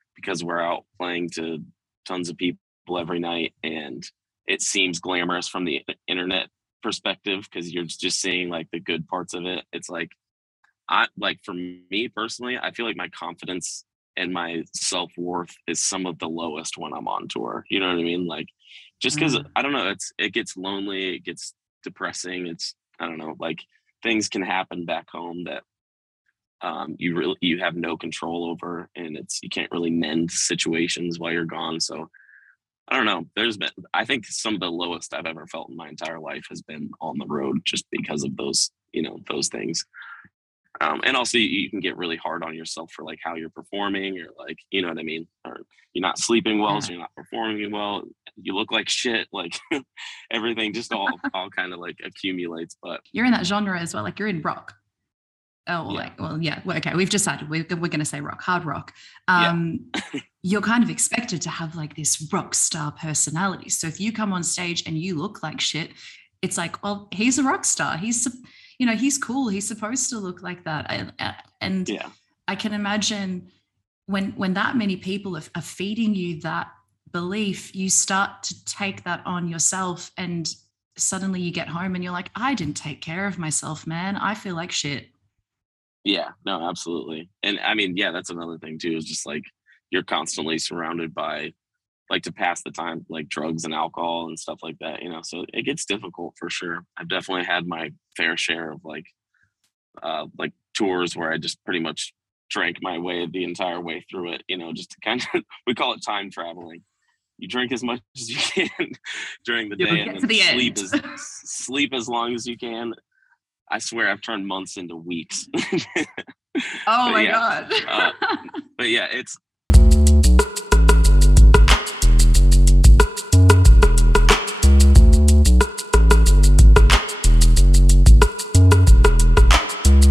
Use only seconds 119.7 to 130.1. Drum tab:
HH |--x---x---x---x-|--x---x---x---x-|--x---x---x---x-|--x---x---x---x-|
SH |xxxxxxxxxxxxxxxx|xxxxxxxxxxxxxxxx|xxxxxxxxxxxxxxxx|xxxxxxxxxxxxxxxx|
CP |------------x---|------------x---|------------x---|------------x---|
SD |----r-rr---r----|----r--r-r-rr---|----r-rr---r----|----r--r-r-r----|
BD |o---------oo----|---o----o-------|o---------oo----|---o----o--o----|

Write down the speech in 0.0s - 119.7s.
because we're out playing to tons of people every night and it seems glamorous from the internet perspective because you're just seeing like the good parts of it. It's like I like for me personally, I feel like my confidence and my self worth is some of the lowest when I'm on tour. You know what I mean? Like just because Mm. I don't know, it's it gets lonely, it gets depressing. It's I don't know, like things can happen back home that um, you really you have no control over, and it's you can't really mend situations while you're gone. So I don't know. There's been I think some of the lowest I've ever felt in my entire life has been on the road, just because of those you know those things. Um, and also you, you can get really hard on yourself for like how you're performing or like you know what I mean, or you're not sleeping well, so you're not performing well. You look like shit. Like everything just all all kind of like accumulates. But You're in that genre as well, like you're in rock. Oh, Yeah. like, well, yeah. well, Okay, we've decided we're, we're going to say rock, hard rock. Yeah. Um, you're kind of expected to have like this rock star personality. So if you come on stage and you look like shit, it's like, well, he's a rock star. He's, you know, he's cool. He's supposed to look like that. And, uh, and yeah, I can imagine when when that many people are, are feeding you that belief, you start to take that on yourself, and suddenly you get home and you're like, I didn't take care of myself, man. I feel like shit. Yeah, no, absolutely. And I mean, yeah, that's another thing too, is just like you're constantly surrounded by like to pass the time, like drugs and alcohol and stuff like that, you know. So it gets difficult for sure. I've definitely had my fair share of like uh like tours where I just pretty much drank my way the entire way through it, you know, just to kind of we call it time traveling. You drink as much as you can during the You'll day and the sleep end. as sleep as long as you can. I swear I've turned months into weeks. Oh my yeah, god. but yeah, it's